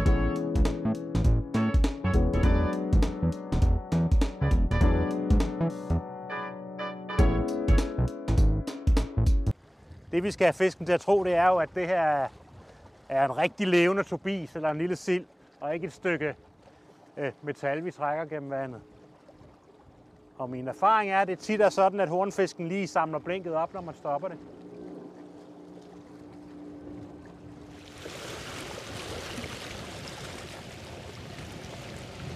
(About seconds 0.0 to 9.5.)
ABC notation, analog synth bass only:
X:1
M:4/4
L:1/16
Q:"Swing 16ths" 1/4=101
K:A
V:1 name="Analog synth bass" clef=bass
A,,,2 z C,, z A,, z A,,, A,,, z A,, z2 F,, E,,, ^D,,, | E,,,2 z G,,, z E,, z E,,, E,,, z E,, z2 C,, E,,, ^D,,, | E,,2 z G,, E, E, z E,, z8 | A,,,2 z G,,, z B,,, z A,,, G,,,2 z2 A,,, A,,, z G,,, |]